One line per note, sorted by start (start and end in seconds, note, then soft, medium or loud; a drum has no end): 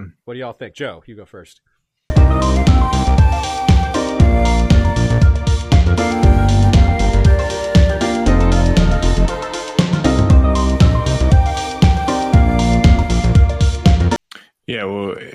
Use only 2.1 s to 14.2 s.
2.10 2.58 D#5 loud
2.16 2.62 C2 loud
2.16 3.91 C4 medium
2.16 4.18 C4 medium
2.16 3.92 D#4 medium
2.16 4.18 D#4 medium
2.16 3.92 G4 medium
2.16 4.18 A#4 medium
2.16 3.92 A#4 medium
2.16 2.24 C5 medium
2.16 6.19 D6 medium
2.16 3.92 D6 medium
2.16 kick loud
2.16 closed hi-hat medium
2.30 2.39 D#5 loud
2.42 2.49 C6 medium
2.42 open hi-hat loud
2.56 2.69 F5 loud
2.56 closed hi-hat medium
2.67 2.86 A#1 loud
2.67 2.78 C4 medium
2.67 3.20 G5 loud
2.67 kick loud
2.67 snare loud
2.67 closed hi-hat medium
2.81 2.90 C6 medium
2.93 3.03 C2 medium
2.93 2.97 C5 medium
2.93 open hi-hat loud
3.07 3.15 C2 loud
3.07 closed hi-hat medium
3.18 3.25 C5 medium
3.18 3.45 A5 loud
3.18 kick loud
3.18 closed hi-hat medium
3.32 3.36 F5 loud
3.32 open hi-hat medium
3.43 3.51 C5 medium
3.43 3.96 G5 loud
3.43 open hi-hat loud
3.58 closed hi-hat soft
3.68 3.76 G5 loud
3.68 kick loud
3.68 snare loud
3.68 closed hi-hat medium
3.83 3.89 C5 medium
3.83 closed hi-hat soft
3.94 4.17 C4 medium
3.94 4.17 D#4 medium
3.94 4.17 G4 medium
3.94 4.17 A#4 medium
3.94 4.18 D5 loud
3.94 4.19 D#5 loud
3.94 3.99 C6 medium
3.94 open hi-hat loud
4.09 closed hi-hat medium
4.19 4.65 A#1 loud
4.19 5.95 A#3 medium
4.19 6.21 A#3 medium
4.19 5.95 D4 medium
4.19 10.26 F4 medium
4.19 5.95 F4 medium
4.19 4.27 A#4 medium
4.19 5.96 D5 loud
4.19 4.73 F5 loud
4.19 kick loud
4.19 closed hi-hat medium
4.34 4.42 D5 loud
4.45 4.52 A#5 medium
4.45 open hi-hat loud
4.59 closed hi-hat medium
4.70 4.90 F1 loud
4.70 4.81 A#3 medium
4.70 5.22 D5 medium
4.70 kick loud
4.70 snare loud
4.70 closed hi-hat medium
4.85 4.93 A#5 medium
4.85 closed hi-hat soft
4.96 5.06 A#1 medium
4.96 5.00 A#4 medium
4.96 open hi-hat loud
5.10 5.18 A#1 loud
5.10 closed hi-hat medium
5.21 5.29 A#4 medium
5.21 kick loud
5.21 closed hi-hat medium
5.35 5.39 D5 loud
5.35 closed hi-hat soft
5.47 5.54 A#4 medium
5.47 kick medium
5.47 open hi-hat loud
5.61 closed hi-hat medium
5.72 5.79 F5 loud
5.72 kick loud
5.72 snare loud
5.72 closed hi-hat medium
5.86 5.95 F2 loud
5.86 5.92 A#4 loud
5.86 closed hi-hat soft
5.97 6.20 A#3 loud
5.97 6.21 D4 medium
5.97 6.21 F4 medium
5.97 6.21 A4 medium
5.97 6.21 D5 loud
5.97 6.13 F5 loud
5.97 6.02 A#5 medium
5.97 open hi-hat loud
6.12 6.62 G5 loud
6.12 closed hi-hat medium
6.22 6.69 G1 loud
6.22 8.24 G3 medium
6.22 7.98 A#3 loud
6.22 7.98 D4 medium
6.22 8.24 D4 medium
6.22 7.99 F4 medium
6.22 6.30 G4 medium
6.22 7.99 G4 medium
6.22 8.24 A#4 medium
6.22 7.99 D5 loud
6.22 kick loud
6.22 closed hi-hat medium
6.37 6.46 A#4 loud
6.48 6.56 G5 medium
6.48 open hi-hat loud
6.63 6.73 G5 loud
6.63 closed hi-hat medium
6.73 6.93 F1 loud
6.73 6.85 G3 medium
6.73 7.21 F5 loud
6.73 kick loud
6.73 snare loud
6.73 closed hi-hat medium
6.88 6.97 G5 medium
6.99 7.10 G1 medium
6.99 7.04 G4 medium
6.99 open hi-hat loud
7.13 7.22 G1 loud
7.13 closed hi-hat medium
7.25 7.32 G4 medium
7.25 7.49 D5 loud
7.25 kick loud
7.25 closed hi-hat medium
7.39 7.42 C5 loud
7.39 open hi-hat medium
7.50 7.57 G4 medium
7.50 8.03 D5 loud
7.50 open hi-hat loud
7.64 closed hi-hat medium
7.75 7.83 D5 loud
7.75 kick loud
7.75 snare loud
7.75 closed hi-hat medium
7.89 7.95 G4 loud
7.89 closed hi-hat soft
8.01 8.24 A#3 medium
8.01 8.24 D4 medium
8.01 8.24 F4 medium
8.01 8.24 G4 medium
8.01 8.24 D5 loud
8.01 8.28 F5 loud
8.01 8.05 G5 medium
8.01 open hi-hat loud
8.15 closed hi-hat medium
8.26 8.72 F1 loud
8.26 10.01 C4 medium
8.26 10.02 D#4 medium
8.26 10.28 D#4 medium
8.26 8.34 F4 medium
8.26 10.02 F4 medium
8.26 10.28 A4 medium
8.26 10.02 A4 medium
8.26 8.54 C5 medium
8.26 10.02 D#5 loud
8.26 closed hi-hat medium
8.40 8.49 A4 loud
8.40 closed hi-hat soft
8.52 8.79 D5 medium
8.52 8.59 F5 medium
8.52 open hi-hat loud
8.66 closed hi-hat medium
8.77 8.96 D#1 loud
8.77 8.88 F3 medium
8.77 9.28 D#5 loud
8.77 snare loud
8.77 closed hi-hat medium
8.91 9.00 F5 medium
8.91 closed hi-hat soft
9.02 9.13 F1 medium
9.02 9.07 F4 medium
9.02 open hi-hat loud
9.17 9.25 F1 loud
9.17 closed hi-hat medium
9.28 9.35 F4 medium
9.28 10.01 C5 medium
9.28 closed hi-hat medium
9.42 9.46 A4 loud
9.42 closed hi-hat soft
9.53 9.61 F4 medium
9.53 open hi-hat loud
9.68 closed hi-hat medium
9.79 9.86 C5 loud
9.79 snare loud
9.79 closed hi-hat medium
9.79 high tom medium
9.93 9.99 F4 loud
9.93 snare soft
9.93 closed hi-hat soft
9.93 high tom medium
10.04 10.23 C2 medium
10.04 10.27 C4 loud
10.04 10.27 D#4 medium
10.04 10.27 F4 medium
10.04 10.27 A4 medium
10.04 10.28 D#5 loud
10.04 10.09 F5 medium
10.04 open hi-hat loud
10.19 closed hi-hat medium
10.19 mid tom medium
10.29 10.76 C2 loud
10.29 12.05 C4 medium
10.29 12.31 C4 medium
10.29 12.05 D#4 medium
10.29 12.31 D#4 medium
10.29 12.05 G4 medium
10.29 12.31 A#4 medium
10.29 12.06 A#4 medium
10.29 10.37 C5 medium
10.29 11.33 D#5 loud
10.29 14.16 D6 medium
10.29 12.06 D6 medium
10.29 kick loud
10.29 closed hi-hat medium
10.44 10.52 D#5 loud
10.55 10.62 C6 medium
10.55 open hi-hat loud
10.70 closed hi-hat medium
10.80 11.00 A#1 loud
10.80 10.91 C4 medium
10.80 kick loud
10.80 snare loud
10.80 closed hi-hat medium
10.95 11.03 C6 medium
11.06 11.16 C2 medium
11.06 11.11 C5 medium
11.06 open hi-hat loud
11.20 11.29 C2 loud
11.20 closed hi-hat medium
11.31 11.39 C5 medium
11.31 11.82 G5 loud
11.31 kick loud
11.31 closed hi-hat medium
11.46 11.49 F5 loud
11.46 open hi-hat medium
11.57 11.64 C5 medium
11.57 open hi-hat loud
11.71 closed hi-hat medium
11.82 12.35 G5 loud
11.82 11.90 G5 loud
11.82 kick loud
11.82 snare loud
11.82 closed hi-hat medium
11.97 12.02 C5 loud
11.97 closed hi-hat soft
12.07 12.30 C4 loud
12.07 12.31 D#4 medium
12.07 12.31 G4 medium
12.07 12.31 A#4 medium
12.07 12.31 D5 loud
12.07 12.12 C6 medium
12.07 open hi-hat loud
12.22 closed hi-hat medium
12.33 12.79 A#1 loud
12.33 14.08 A#3 medium
12.33 14.16 A#3 medium
12.33 14.08 D4 medium
12.33 14.16 F4 medium
12.33 14.09 F4 medium
12.33 12.41 A#4 medium
12.33 14.09 D5 loud
12.33 13.86 F5 loud
12.33 kick loud
12.33 closed hi-hat medium
12.48 12.56 D5 loud
12.59 12.66 A#5 medium
12.59 open hi-hat loud
12.73 closed hi-hat medium
12.84 13.03 F1 loud
12.84 12.95 A#3 medium
12.84 kick loud
12.84 snare loud
12.84 closed hi-hat medium
12.99 13.07 A#5 medium
12.99 closed hi-hat soft
13.10 13.20 A#1 medium
13.10 13.14 A#4 medium
13.10 open hi-hat loud
13.24 13.32 A#1 loud
13.24 closed hi-hat medium
13.35 13.42 A#4 medium
13.35 kick loud
13.35 closed hi-hat medium
13.49 13.53 D5 loud
13.49 closed hi-hat soft
13.61 13.68 A#4 medium
13.61 kick medium
13.61 open hi-hat loud
13.75 closed hi-hat medium
13.86 13.93 F5 loud
13.86 kick loud
13.86 snare loud
13.86 closed hi-hat medium
14.00 14.08 F2 loud
14.00 14.06 A#4 loud
14.00 closed hi-hat soft
14.11 14.16 A#3 loud
14.11 14.16 D4 medium
14.11 14.16 F4 medium
14.11 14.16 A4 medium
14.11 14.16 D5 loud
14.11 14.16 A#5 medium
14.11 open hi-hat loud